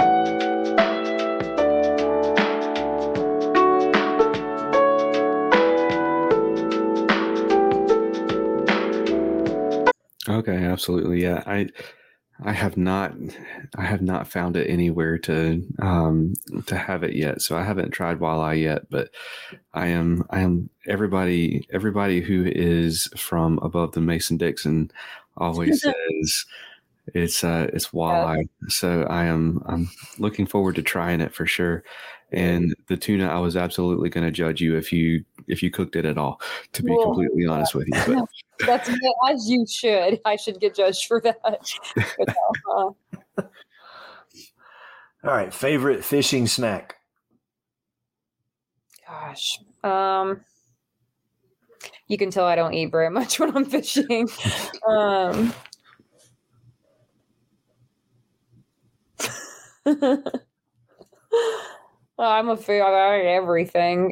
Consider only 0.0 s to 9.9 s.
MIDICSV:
0, 0, Header, 1, 6, 480
1, 0, Start_track
1, 0, Key_signature, 2, "major"
1, 0, Tempo, 789474
1, 1914, Time_signature, 4, 2, 24, 8
1, 6029, End_track
2, 0, Start_track
2, 0, Title_t, "Felt piano"
2, 0, Program_c, 0, 0
2, 0, Note_on_c, 0, 78, 111
2, 473, Note_on_c, 0, 76, 101
2, 487, Note_off_c, 0, 78, 0
2, 960, Note_on_c, 0, 74, 83
2, 968, Note_off_c, 0, 76, 0
2, 1653, Note_off_c, 0, 74, 0
2, 2156, Note_on_c, 0, 66, 95
2, 2521, Note_off_c, 0, 66, 0
2, 2547, Note_on_c, 0, 69, 86
2, 2876, Note_on_c, 0, 73, 92
2, 2885, Note_off_c, 0, 69, 0
2, 3354, Note_on_c, 0, 71, 94
2, 3369, Note_off_c, 0, 73, 0
2, 3809, Note_off_c, 0, 71, 0
2, 3835, Note_on_c, 0, 69, 86
2, 4559, Note_on_c, 0, 67, 81
2, 4576, Note_off_c, 0, 69, 0
2, 4800, Note_on_c, 0, 69, 79
2, 4804, Note_off_c, 0, 67, 0
2, 5492, Note_off_c, 0, 69, 0
2, 5999, Note_on_c, 0, 71, 96
2, 6029, Note_off_c, 0, 71, 0
2, 6029, End_track
3, 0, Start_track
3, 0, Title_t, "Vibraphone"
3, 0, Program_c, 1, 11
3, 0, Control_c, 1, 64, 127
3, 0, Note_on_c, 1, 57, 79
3, 0, Note_on_c, 1, 64, 68
3, 2, Control_c, 1, 64, 0
3, 5, Note_on_c, 1, 67, 65
3, 12, Note_on_c, 1, 71, 68
3, 22, Note_on_c, 1, 73, 86
3, 119, Control_c, 1, 64, 127
3, 655, Note_off_c, 1, 57, 0
3, 660, Note_off_c, 1, 64, 0
3, 664, Note_off_c, 1, 67, 0
3, 668, Note_off_c, 1, 71, 0
3, 673, Note_off_c, 1, 73, 0
3, 948, Note_on_c, 1, 62, 74
3, 955, Note_on_c, 1, 69, 67
3, 961, Control_c, 1, 64, 0
3, 964, Note_on_c, 1, 74, 71
3, 973, Note_on_c, 1, 76, 67
3, 982, Note_on_c, 1, 78, 86
3, 1057, Control_c, 1, 64, 127
3, 1155, Note_off_c, 1, 62, 0
3, 1159, Note_off_c, 1, 69, 0
3, 1163, Note_off_c, 1, 74, 0
3, 1168, Note_off_c, 1, 76, 0
3, 1172, Note_off_c, 1, 78, 0
3, 1187, Note_on_c, 1, 62, 74
3, 1197, Note_on_c, 1, 69, 67
3, 1205, Note_on_c, 1, 74, 70
3, 1213, Note_on_c, 1, 76, 67
3, 1222, Note_on_c, 1, 80, 69
3, 1257, Note_off_c, 1, 80, 0
3, 1262, Note_on_c, 1, 81, 81
3, 1675, Note_off_c, 1, 62, 0
3, 1680, Note_off_c, 1, 69, 0
3, 1685, Note_off_c, 1, 74, 0
3, 1689, Note_off_c, 1, 76, 0
3, 1713, Note_off_c, 1, 81, 0
3, 1908, Note_on_c, 1, 62, 83
3, 1916, Note_on_c, 1, 69, 76
3, 1922, Control_c, 1, 64, 0
3, 1925, Note_on_c, 1, 73, 78
3, 1933, Note_on_c, 1, 76, 78
3, 1943, Note_on_c, 1, 78, 94
3, 2023, Control_c, 1, 64, 127
3, 2576, Note_off_c, 1, 62, 0
3, 2579, Note_off_c, 1, 69, 0
3, 2584, Note_off_c, 1, 73, 0
3, 2588, Note_off_c, 1, 76, 0
3, 2593, Note_off_c, 1, 78, 0
3, 3108, Note_on_c, 1, 62, 67
3, 3117, Note_on_c, 1, 69, 59
3, 3125, Note_on_c, 1, 73, 59
3, 3133, Note_on_c, 1, 76, 61
3, 3141, Note_on_c, 1, 78, 72
3, 3348, Note_on_c, 1, 64, 66
3, 3351, Note_off_c, 1, 62, 0
3, 3355, Note_off_c, 1, 69, 0
3, 3358, Note_on_c, 1, 71, 66
3, 3359, Note_off_c, 1, 73, 0
3, 3362, Control_c, 1, 64, 0
3, 3363, Note_off_c, 1, 76, 0
3, 3366, Note_off_c, 1, 78, 0
3, 3366, Note_on_c, 1, 74, 70
3, 3373, Note_on_c, 1, 78, 62
3, 3383, Note_on_c, 1, 80, 78
3, 3458, Control_c, 1, 64, 127
3, 3555, Note_off_c, 1, 64, 0
3, 3560, Note_off_c, 1, 71, 0
3, 3564, Note_off_c, 1, 74, 0
3, 3568, Note_off_c, 1, 78, 0
3, 3572, Note_off_c, 1, 80, 0
3, 3585, Note_on_c, 1, 64, 68
3, 3595, Note_on_c, 1, 71, 64
3, 3602, Note_on_c, 1, 74, 64
3, 3612, Note_on_c, 1, 78, 65
3, 3619, Note_on_c, 1, 83, 75
3, 3771, Note_off_c, 1, 64, 0
3, 3776, Note_off_c, 1, 71, 0
3, 3779, Note_off_c, 1, 74, 0
3, 3784, Note_off_c, 1, 78, 0
3, 3788, Note_off_c, 1, 83, 0
3, 3828, Note_on_c, 1, 57, 71
3, 3834, Note_on_c, 1, 64, 68
3, 3841, Control_c, 1, 64, 0
3, 3841, Note_on_c, 1, 66, 67
3, 3848, Note_on_c, 1, 67, 69
3, 3856, Note_on_c, 1, 71, 67
3, 3861, Note_on_c, 1, 73, 74
3, 3958, Control_c, 1, 64, 127
3, 4495, Note_off_c, 1, 57, 0
3, 4499, Note_off_c, 1, 64, 0
3, 4502, Note_off_c, 1, 66, 0
3, 4505, Note_off_c, 1, 67, 0
3, 4509, Note_off_c, 1, 71, 0
3, 4512, Note_off_c, 1, 73, 0
3, 5026, Note_on_c, 1, 57, 70
3, 5033, Note_on_c, 1, 64, 60
3, 5041, Note_on_c, 1, 66, 62
3, 5047, Note_on_c, 1, 67, 60
3, 5054, Note_on_c, 1, 71, 64
3, 5061, Note_on_c, 1, 73, 74
3, 5374, Note_off_c, 1, 57, 0
3, 5377, Note_off_c, 1, 64, 0
3, 5381, Note_off_c, 1, 66, 0
3, 5384, Note_off_c, 1, 67, 0
3, 5388, Note_off_c, 1, 71, 0
3, 5391, Note_off_c, 1, 73, 0
3, 5503, Note_on_c, 1, 57, 82
3, 5509, Note_on_c, 1, 64, 85
3, 5516, Note_on_c, 1, 66, 74
3, 5525, Note_on_c, 1, 67, 80
3, 5531, Note_on_c, 1, 71, 76
3, 5538, Note_on_c, 1, 76, 91
3, 5690, Note_off_c, 1, 57, 0
3, 5693, Note_off_c, 1, 64, 0
3, 5696, Note_off_c, 1, 66, 0
3, 5701, Note_off_c, 1, 67, 0
3, 5704, Note_off_c, 1, 71, 0
3, 5707, Note_off_c, 1, 76, 0
3, 5743, Note_on_c, 1, 62, 82
3, 5751, Note_on_c, 1, 69, 81
3, 5761, Control_c, 1, 64, 0
3, 5761, Note_on_c, 1, 73, 81
3, 5768, Note_on_c, 1, 76, 75
3, 5777, Note_on_c, 1, 78, 91
3, 5878, Control_c, 1, 64, 127
3, 6029, Note_off_c, 1, 62, 0
3, 6029, Note_off_c, 1, 69, 0
3, 6029, Note_off_c, 1, 73, 0
3, 6029, Note_off_c, 1, 76, 0
3, 6029, Note_off_c, 1, 78, 0
3, 6029, End_track
4, 0, Start_track
4, 0, Title_t, "Pipe organ"
4, 0, Program_c, 2, 19
4, 0, Note_on_c, 2, 57, 68
4, 0, Note_on_c, 2, 67, 78
4, 947, Note_off_c, 2, 67, 0
4, 954, Note_on_c, 2, 62, 68
4, 954, Note_on_c, 2, 64, 66
4, 954, Note_on_c, 2, 66, 79
4, 1896, Note_off_c, 2, 57, 0
4, 1904, Note_off_c, 2, 62, 0
4, 1904, Note_off_c, 2, 64, 0
4, 1904, Note_off_c, 2, 66, 0
4, 1917, Note_on_c, 2, 73, 60
4, 1918, Note_on_c, 2, 64, 59
4, 1919, Note_on_c, 2, 50, 68
4, 1919, Note_on_c, 2, 57, 62
4, 1920, Note_on_c, 2, 66, 70
4, 3341, Note_off_c, 2, 73, 0
4, 3342, Note_off_c, 2, 50, 0
4, 3342, Note_off_c, 2, 57, 0
4, 3342, Note_off_c, 2, 64, 0
4, 3360, Note_on_c, 2, 68, 66
4, 3361, Note_on_c, 2, 52, 65
4, 3361, Note_on_c, 2, 59, 60
4, 3363, Note_on_c, 2, 62, 58
4, 3818, Note_off_c, 2, 66, 0
4, 3825, Note_off_c, 2, 59, 0
4, 3832, Note_off_c, 2, 68, 0
4, 3833, Note_off_c, 2, 52, 0
4, 3833, Note_off_c, 2, 62, 0
4, 3837, Note_on_c, 2, 55, 73
4, 3837, Note_on_c, 2, 59, 59
4, 3839, Note_on_c, 2, 57, 65
4, 5736, Note_off_c, 2, 55, 0
4, 5737, Note_off_c, 2, 57, 0
4, 5751, Note_on_c, 2, 50, 66
4, 5752, Note_on_c, 2, 66, 76
4, 5753, Note_on_c, 2, 64, 63
4, 5754, Note_on_c, 2, 57, 59
4, 6029, Note_off_c, 2, 50, 0
4, 6029, Note_off_c, 2, 57, 0
4, 6029, Note_off_c, 2, 59, 0
4, 6029, Note_off_c, 2, 64, 0
4, 6029, Note_off_c, 2, 66, 0
4, 6029, End_track
5, 0, Start_track
5, 0, Title_t, "Sub bass"
5, 0, Program_c, 3, 38
5, 1, Note_on_c, 3, 33, 118
5, 210, Note_off_c, 3, 33, 0
5, 961, Note_on_c, 3, 38, 106
5, 1170, Note_off_c, 3, 38, 0
5, 1203, Note_on_c, 3, 37, 98
5, 1411, Note_off_c, 3, 37, 0
5, 1680, Note_on_c, 3, 37, 90
5, 1890, Note_off_c, 3, 37, 0
5, 1920, Note_on_c, 3, 26, 105
5, 2263, Note_off_c, 3, 26, 0
5, 2790, Note_on_c, 3, 30, 76
5, 2867, Note_off_c, 3, 30, 0
5, 3118, Note_on_c, 3, 26, 99
5, 3329, Note_off_c, 3, 26, 0
5, 3357, Note_on_c, 3, 28, 93
5, 3588, Note_on_c, 3, 32, 86
5, 3597, Note_off_c, 3, 28, 0
5, 3803, Note_off_c, 3, 32, 0
5, 3839, Note_on_c, 3, 33, 117
5, 4049, Note_off_c, 3, 33, 0
5, 5189, Note_on_c, 3, 31, 88
5, 5266, Note_off_c, 3, 31, 0
5, 5518, Note_on_c, 3, 37, 89
5, 5728, Note_off_c, 3, 37, 0
5, 5757, Note_on_c, 3, 26, 109
5, 6029, Note_off_c, 3, 26, 0
5, 6029, End_track
6, 0, Start_track
6, 0, Title_t, "Drums"
6, 0, Note_on_c, 9, 36, 114
6, 0, Note_on_c, 9, 82, 81
6, 4, Note_off_c, 9, 82, 0
6, 4, Note_on_c, 9, 82, 63
6, 59, Note_off_c, 9, 36, 0
6, 65, Note_off_c, 9, 82, 0
6, 154, Note_on_c, 9, 82, 50
6, 215, Note_off_c, 9, 82, 0
6, 238, Note_on_c, 9, 82, 52
6, 246, Note_off_c, 9, 82, 0
6, 246, Note_on_c, 9, 42, 74
6, 246, Note_on_c, 9, 82, 55
6, 307, Note_off_c, 9, 42, 0
6, 307, Note_off_c, 9, 82, 0
6, 388, Note_on_c, 9, 82, 46
6, 394, Note_off_c, 9, 82, 0
6, 394, Note_on_c, 9, 82, 47
6, 455, Note_off_c, 9, 82, 0
6, 470, Note_on_c, 9, 82, 76
6, 477, Note_off_c, 9, 82, 0
6, 477, Note_on_c, 9, 82, 75
6, 480, Note_on_c, 9, 38, 116
6, 481, Note_on_c, 9, 39, 90
6, 538, Note_off_c, 9, 82, 0
6, 541, Note_off_c, 9, 38, 0
6, 542, Note_off_c, 9, 39, 0
6, 637, Note_on_c, 9, 82, 51
6, 698, Note_off_c, 9, 82, 0
6, 717, Note_on_c, 9, 82, 62
6, 724, Note_off_c, 9, 82, 0
6, 724, Note_on_c, 9, 42, 74
6, 724, Note_on_c, 9, 82, 50
6, 785, Note_off_c, 9, 42, 0
6, 785, Note_off_c, 9, 82, 0
6, 853, Note_on_c, 9, 36, 87
6, 866, Note_on_c, 9, 82, 54
6, 870, Note_off_c, 9, 82, 0
6, 870, Note_on_c, 9, 82, 46
6, 914, Note_off_c, 9, 36, 0
6, 931, Note_off_c, 9, 82, 0
6, 957, Note_on_c, 9, 82, 75
6, 958, Note_off_c, 9, 82, 0
6, 958, Note_on_c, 9, 82, 64
6, 1019, Note_off_c, 9, 82, 0
6, 1113, Note_on_c, 9, 82, 50
6, 1174, Note_off_c, 9, 82, 0
6, 1198, Note_on_c, 9, 82, 52
6, 1205, Note_off_c, 9, 82, 0
6, 1205, Note_on_c, 9, 42, 69
6, 1205, Note_on_c, 9, 82, 53
6, 1266, Note_off_c, 9, 42, 0
6, 1266, Note_off_c, 9, 82, 0
6, 1354, Note_on_c, 9, 82, 48
6, 1356, Note_off_c, 9, 82, 0
6, 1356, Note_on_c, 9, 82, 49
6, 1417, Note_off_c, 9, 82, 0
6, 1433, Note_on_c, 9, 82, 60
6, 1441, Note_off_c, 9, 82, 0
6, 1441, Note_on_c, 9, 82, 67
6, 1448, Note_on_c, 9, 38, 110
6, 1449, Note_on_c, 9, 39, 85
6, 1501, Note_off_c, 9, 82, 0
6, 1509, Note_off_c, 9, 38, 0
6, 1510, Note_off_c, 9, 39, 0
6, 1590, Note_on_c, 9, 82, 48
6, 1651, Note_off_c, 9, 82, 0
6, 1674, Note_on_c, 9, 82, 52
6, 1675, Note_off_c, 9, 82, 0
6, 1675, Note_on_c, 9, 42, 74
6, 1675, Note_on_c, 9, 82, 49
6, 1736, Note_off_c, 9, 42, 0
6, 1736, Note_off_c, 9, 82, 0
6, 1823, Note_on_c, 9, 82, 51
6, 1832, Note_off_c, 9, 82, 0
6, 1832, Note_on_c, 9, 82, 35
6, 1892, Note_off_c, 9, 82, 0
6, 1916, Note_on_c, 9, 82, 77
6, 1918, Note_on_c, 9, 36, 101
6, 1921, Note_off_c, 9, 82, 0
6, 1921, Note_on_c, 9, 82, 60
6, 1978, Note_off_c, 9, 36, 0
6, 1982, Note_off_c, 9, 82, 0
6, 2073, Note_on_c, 9, 82, 50
6, 2133, Note_off_c, 9, 82, 0
6, 2158, Note_on_c, 9, 82, 48
6, 2165, Note_off_c, 9, 82, 0
6, 2165, Note_on_c, 9, 42, 65
6, 2165, Note_on_c, 9, 82, 51
6, 2226, Note_off_c, 9, 42, 0
6, 2226, Note_off_c, 9, 82, 0
6, 2306, Note_on_c, 9, 82, 39
6, 2312, Note_off_c, 9, 82, 0
6, 2312, Note_on_c, 9, 82, 42
6, 2373, Note_off_c, 9, 82, 0
6, 2390, Note_on_c, 9, 82, 66
6, 2394, Note_off_c, 9, 82, 0
6, 2394, Note_on_c, 9, 82, 73
6, 2397, Note_on_c, 9, 38, 103
6, 2399, Note_on_c, 9, 39, 89
6, 2455, Note_off_c, 9, 82, 0
6, 2458, Note_off_c, 9, 38, 0
6, 2459, Note_off_c, 9, 39, 0
6, 2556, Note_on_c, 9, 82, 44
6, 2617, Note_off_c, 9, 82, 0
6, 2635, Note_on_c, 9, 82, 57
6, 2638, Note_on_c, 9, 36, 91
6, 2643, Note_off_c, 9, 82, 0
6, 2643, Note_on_c, 9, 42, 69
6, 2643, Note_on_c, 9, 82, 45
6, 2699, Note_off_c, 9, 36, 0
6, 2704, Note_off_c, 9, 42, 0
6, 2704, Note_off_c, 9, 82, 0
6, 2782, Note_on_c, 9, 82, 54
6, 2843, Note_off_c, 9, 82, 0
6, 2872, Note_on_c, 9, 82, 70
6, 2878, Note_off_c, 9, 82, 0
6, 2878, Note_on_c, 9, 82, 61
6, 2939, Note_off_c, 9, 82, 0
6, 3031, Note_on_c, 9, 82, 49
6, 3092, Note_off_c, 9, 82, 0
6, 3114, Note_on_c, 9, 82, 50
6, 3125, Note_off_c, 9, 82, 0
6, 3125, Note_on_c, 9, 42, 71
6, 3125, Note_on_c, 9, 82, 54
6, 3185, Note_off_c, 9, 42, 0
6, 3185, Note_off_c, 9, 82, 0
6, 3354, Note_on_c, 9, 82, 63
6, 3359, Note_off_c, 9, 82, 0
6, 3359, Note_on_c, 9, 82, 62
6, 3369, Note_on_c, 9, 38, 95
6, 3370, Note_on_c, 9, 39, 85
6, 3419, Note_off_c, 9, 82, 0
6, 3430, Note_off_c, 9, 38, 0
6, 3431, Note_off_c, 9, 39, 0
6, 3509, Note_on_c, 9, 82, 45
6, 3570, Note_off_c, 9, 82, 0
6, 3585, Note_on_c, 9, 36, 89
6, 3594, Note_on_c, 9, 82, 46
6, 3595, Note_off_c, 9, 82, 0
6, 3595, Note_on_c, 9, 42, 70
6, 3595, Note_on_c, 9, 82, 50
6, 3646, Note_off_c, 9, 36, 0
6, 3656, Note_off_c, 9, 42, 0
6, 3656, Note_off_c, 9, 82, 0
6, 3834, Note_on_c, 9, 82, 74
6, 3836, Note_on_c, 9, 36, 104
6, 3840, Note_off_c, 9, 82, 0
6, 3840, Note_on_c, 9, 82, 62
6, 3897, Note_off_c, 9, 36, 0
6, 3900, Note_off_c, 9, 82, 0
6, 3990, Note_on_c, 9, 82, 49
6, 4051, Note_off_c, 9, 82, 0
6, 4075, Note_on_c, 9, 82, 51
6, 4083, Note_off_c, 9, 82, 0
6, 4083, Note_on_c, 9, 42, 68
6, 4083, Note_on_c, 9, 82, 51
6, 4143, Note_off_c, 9, 42, 0
6, 4143, Note_off_c, 9, 82, 0
6, 4227, Note_on_c, 9, 82, 42
6, 4230, Note_off_c, 9, 82, 0
6, 4230, Note_on_c, 9, 82, 43
6, 4291, Note_off_c, 9, 82, 0
6, 4305, Note_on_c, 9, 82, 73
6, 4312, Note_off_c, 9, 82, 0
6, 4312, Note_on_c, 9, 82, 80
6, 4315, Note_on_c, 9, 38, 112
6, 4316, Note_on_c, 9, 39, 95
6, 4372, Note_off_c, 9, 82, 0
6, 4376, Note_off_c, 9, 38, 0
6, 4377, Note_off_c, 9, 39, 0
6, 4472, Note_on_c, 9, 82, 52
6, 4533, Note_off_c, 9, 82, 0
6, 4551, Note_on_c, 9, 82, 55
6, 4560, Note_off_c, 9, 82, 0
6, 4560, Note_on_c, 9, 42, 67
6, 4560, Note_on_c, 9, 82, 49
6, 4621, Note_off_c, 9, 42, 0
6, 4621, Note_off_c, 9, 82, 0
6, 4691, Note_on_c, 9, 36, 84
6, 4697, Note_on_c, 9, 82, 50
6, 4751, Note_off_c, 9, 36, 0
6, 4758, Note_off_c, 9, 82, 0
6, 4788, Note_on_c, 9, 82, 80
6, 4794, Note_off_c, 9, 82, 0
6, 4794, Note_on_c, 9, 82, 65
6, 4855, Note_off_c, 9, 82, 0
6, 4948, Note_on_c, 9, 82, 51
6, 5008, Note_off_c, 9, 82, 0
6, 5029, Note_on_c, 9, 82, 48
6, 5042, Note_off_c, 9, 82, 0
6, 5042, Note_on_c, 9, 42, 72
6, 5042, Note_on_c, 9, 82, 49
6, 5044, Note_on_c, 9, 36, 94
6, 5103, Note_off_c, 9, 42, 0
6, 5103, Note_off_c, 9, 82, 0
6, 5105, Note_off_c, 9, 36, 0
6, 5270, Note_on_c, 9, 82, 61
6, 5274, Note_off_c, 9, 82, 0
6, 5274, Note_on_c, 9, 82, 64
6, 5285, Note_on_c, 9, 38, 101
6, 5286, Note_on_c, 9, 39, 80
6, 5335, Note_off_c, 9, 82, 0
6, 5345, Note_off_c, 9, 38, 0
6, 5347, Note_off_c, 9, 39, 0
6, 5426, Note_on_c, 9, 82, 47
6, 5487, Note_off_c, 9, 82, 0
6, 5511, Note_on_c, 9, 42, 68
6, 5511, Note_on_c, 9, 82, 54
6, 5572, Note_off_c, 9, 42, 0
6, 5572, Note_off_c, 9, 82, 0
6, 5754, Note_on_c, 9, 36, 112
6, 5754, Note_on_c, 9, 82, 81
6, 5755, Note_off_c, 9, 82, 0
6, 5755, Note_on_c, 9, 82, 63
6, 5815, Note_off_c, 9, 36, 0
6, 5816, Note_off_c, 9, 82, 0
6, 5906, Note_on_c, 9, 82, 52
6, 5966, Note_off_c, 9, 82, 0
6, 5994, Note_on_c, 9, 82, 47
6, 5998, Note_off_c, 9, 82, 0
6, 5998, Note_on_c, 9, 42, 66
6, 5998, Note_on_c, 9, 82, 53
6, 6029, Note_off_c, 9, 42, 0
6, 6029, Note_off_c, 9, 82, 0
6, 6029, End_track
0, 0, End_of_file